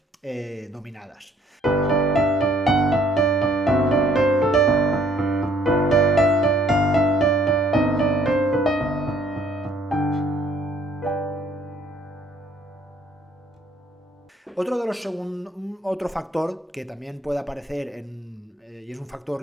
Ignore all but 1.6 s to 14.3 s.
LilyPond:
<<
  \new Staff \with { instrumentName = "Grand piano" } { \time 4/4 \key g \major \tempo 4 = 114 << { b'8 d''8 e''8 d''8 fis''8 e''8 d''8 d''8 | e''8 d''8 c''8 a'16 d''4.~ d''16 r8 | b'8 d''8 e''8 d''8 f''8 e''8 d''8 d''8 | ees''8 d''8 c''8 b'16 ees''4.~ ees''16 r8 |
g''1~ | g''1 | } \\ { <d' g'>1 | <c' fis'>1 | <d' f'>1 | <c' ees'>1 |
r2 <b' d'' g''>2~ | <b' d'' g''>1 | } >> }
  \new Staff \with { instrumentName = "Grand piano" } { \clef bass \time 4/4 \key g \major <g,, g,>8 g,8 g,8 g,8 <g,, g,>8 g,8 g,8 g,8 | <g,, g,>8 g,8 g,8 g,8 <g,, g,>8 g,8 g,8 g,8 | <g,, g,>8 g,8 g,8 g,8 <g,, g,>8 g,8 g,8 g,8 | <g,, g,>8 g,8 g,8 g,8 <g,, g,>8 g,8 g,8 g,8 |
<g, d>1~ | <g, d>1 | }
>>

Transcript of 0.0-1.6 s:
eh, dominadas.